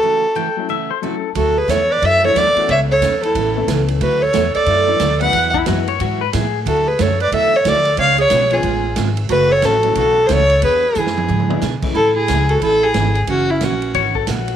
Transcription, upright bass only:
X:1
M:4/4
L:1/8
Q:"Swing" 1/4=181
K:A
V:1 name="Upright bass" clef=bass
z8 | D,,2 E,,2 F,,2 E,, z | C,,2 E,,2 A,,,2 C,,2 | D,,2 E,, z F,,2 D,,2 |
E,,2 F,,2 G,,2 A,,2 | D,,2 F,,2 E,,2 D,,2 | C,,2 B,,,2 A,,,2 G,,,2 | F,,,2 A,,,2 B,,,2 C,,2 |
E,,2 F,,2 G,,2 B,, z | A,,2 C,,2 A,,,2 G,,,2 | F,,,2 ^A,,,2 G,,,2 A,,,2 |]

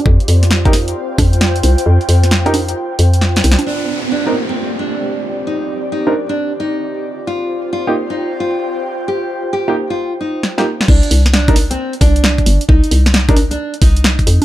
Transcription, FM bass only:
X:1
M:4/4
L:1/8
Q:"Swing 16ths" 1/4=133
K:Cm
V:1 name="FM bass" clef=bass
F,, F,,3 z F,,2 C,, | F,, F,,3 z F,,2 C,, | z8 | z8 |
z8 | z8 | C,, C,,3 z C,,2 G,,, | C,, C,,3 z C,,2 F,, |]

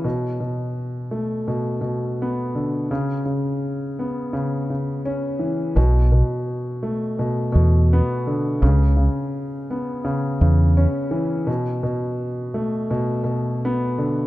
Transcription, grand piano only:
X:1
M:4/4
L:1/8
Q:"Swing 16ths" 1/4=84
K:Bm
V:1 name="Grand piano" clef=bass
B,, B,,2 A, B,, B,, B, D, | C, C,2 B, C, C, C E, | B,, B,,2 A, B,, B,, B, D, | C, C,2 B, C, C, C E, |
B,, B,,2 A, B,, B,, B, D, |]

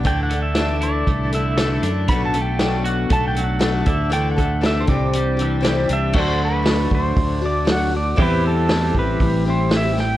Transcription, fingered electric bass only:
X:1
M:4/4
L:1/8
Q:1/4=118
K:Dmix
V:1 name="Fingered electric bass" clef=bass
D,,4 C,,3 F,, | B,,,4 B,,,3 D,,- | D,,3 C,,4 C,, | D,,3 D,, D,,4 |
E,,3 A,,, A,,,4 |]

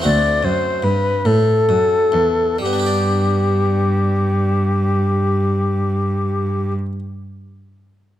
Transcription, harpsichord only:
X:1
M:6/8
L:1/8
Q:3/8=43
K:G
V:1 name="Harpsichord"
[A,CF]6 | [G,B,DGd]6- | [G,B,DGd]6 |]
V:2 name="Harpsichord" clef=bass
D,, F,, G,, A,, F,, E,, | z6 | z6 |]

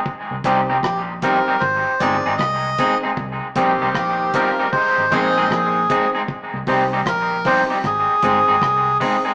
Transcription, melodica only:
X:1
M:4/4
L:1/16
Q:"Swing 16ths" 1/4=77
K:Cm
V:1 name="Melodica"
z4 G2 B2 c2 d2 e3 z | z4 G2 B2 c2 e2 A3 z | z4 B2 c2 A6 z2 |]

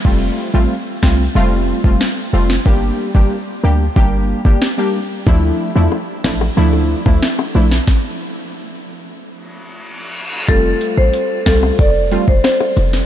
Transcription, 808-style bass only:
X:1
M:4/4
L:1/16
Q:1/4=92
K:F
V:1 name="808-style bass" clef=bass
F,,,2 z A,,, z2 C,,2 F,,,3 F,,, z2 F,,,2 | G,,,2 z G,,, z2 D,,2 G,,,3 G,,, z4 | D,,2 z E,, z2 A,,,2 D,,3 D,, z2 B,,,2 | z16 |
F,,,2 z A,,, z2 C,,2 F,,,3 F,,, z2 F,,,2 |]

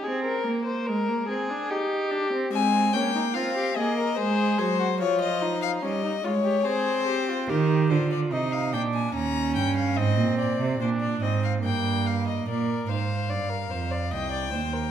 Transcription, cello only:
X:1
M:3/4
L:1/16
Q:1/4=72
K:Ab
V:1 name="Cello" clef=bass
z12 | z12 | z12 | E,2 =D,2 C,2 B,,2 E,,2 G,,2 |
A,, B,,2 C, B,,2 A,,2 G,,4 | B,,2 A,,2 G,,2 F,,2 C,,2 E,,2 |]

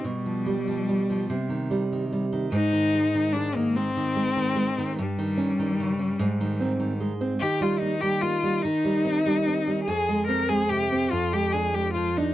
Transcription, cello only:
X:1
M:6/8
L:1/16
Q:3/8=49
K:Cm
V:1 name="Cello"
G,8- G,2 z2 | E4 D B, C6 | G,8- G,2 z2 | G F E G F2 E6 |
A2 B A G2 F G A G F E |]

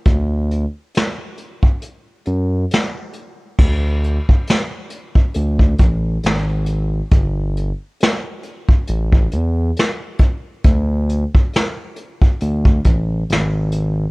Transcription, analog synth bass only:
X:1
M:4/4
L:1/16
Q:"Swing 16ths" 1/4=68
K:D
V:1 name="Analog synth bass" clef=bass
D,,3 z6 z F,,2 z4 | [K:Amix] D,,3 z4 z D,,2 A,,,2 ^G,,,4 | G,,,3 z4 z A,,,2 E,,2 z4 | D,,3 z4 z D,,2 A,,,2 ^G,,,4 |]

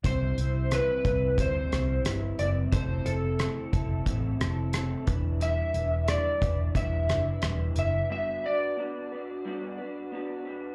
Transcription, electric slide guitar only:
X:1
M:4/4
L:1/8
Q:"Swing 16ths" 1/4=89
K:Clyd
V:1 name="Electric slide guitar"
c2 B2 c2 z d | c A6 z | e2 d2 e2 z e | e d6 z |]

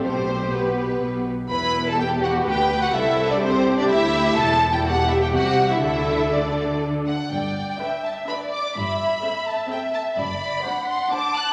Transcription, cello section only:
X:1
M:3/4
L:1/8
Q:1/4=125
K:Clyd
V:1 name="Cello section" clef=bass
B,,4 B,, z | E,,4 D,,2 | C,,4 D,,2 | [K:G] E,,4 C,2 |
D,4- D, z | G,,2 z4 | G,,2 z4 | F,,2 z4 |]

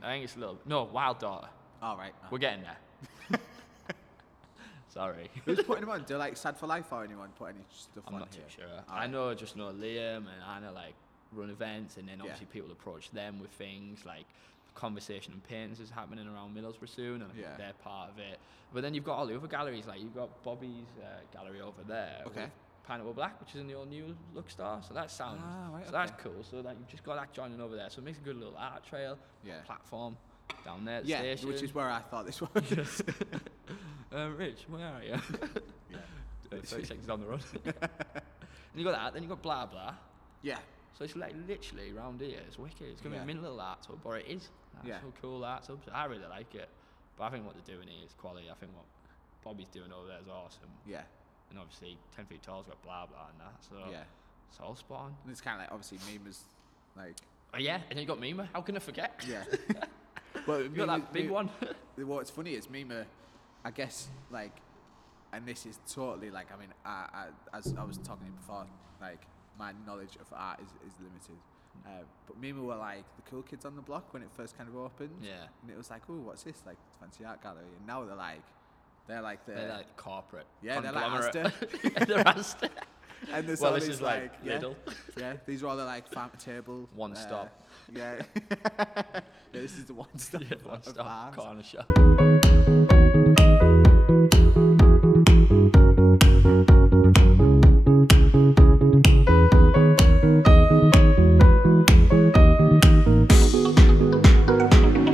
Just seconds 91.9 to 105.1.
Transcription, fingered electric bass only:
X:1
M:4/4
L:1/16
Q:1/4=127
K:G#m
V:1 name="Fingered electric bass" clef=bass
D,,2 D,2 D,,2 D,2 D,,2 D, D, z2 E,,2- | E,,2 E,2 E,,2 E,2 E,,2 E, E, z2 =G,,2 | F,,,2 F,,2 F,,,2 F,,2 F,,,2 F,, F,, F,,2 C,,2- | C,,2 C,2 C,,2 C,2 C,,2 C, C, C,2 E,,2 |
D,,2 D,2 D,,2 D,2 D,,2 D, D, D,2 E,,2- | E,,2 E,2 E,,2 E,2 D,,2 D, D, D,2 =A,,,2 | z16 |]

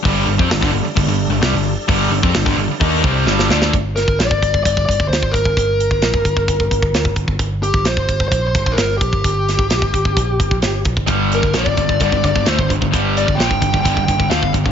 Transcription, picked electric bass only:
X:1
M:4/4
L:1/16
Q:1/4=130
K:Gm
V:1 name="Picked electric bass" clef=bass
G,,,2 G,,, F,, G,,, G,,, G,,, z G,,, G,,,2 G,,, C,, G,,,2 z | G,,,2 G,,, F,, G,,, G,,, G,,, z E,,2 C,,2 G,,,2 D,,2 | G,,,3 G,,, B,,, G,,, G,,, G,,, G,,, G,,, G,,, G,,, D,, G,,, G,,, G,,, | G,,,3 G,,, B,,, G,,, G,,, G,,, G,,, G,,, G,,, G,,, D,, G,,, G,,, G,,, |
G,,,3 G,,, B,,, G,,, G,,, G,,, B,,,2 G,,, B,,, G,,,2 B,,, G,,, | G,,,3 G,,, B,,, G,,, G,,, G,,, B,,,2 G,,, B,,, G,,,2 B,,, G,,, | G,,,3 G,,, B,,, G,,, G,,, G,,, G,,, G,,, G,,, G,,, D,, G,,, G,,, G,,, | G,,,3 G,,, B,,, G,,, G,,, G,,, G,,, G,,, G,,, G,,, D,, G,,, G,,, G,,, |]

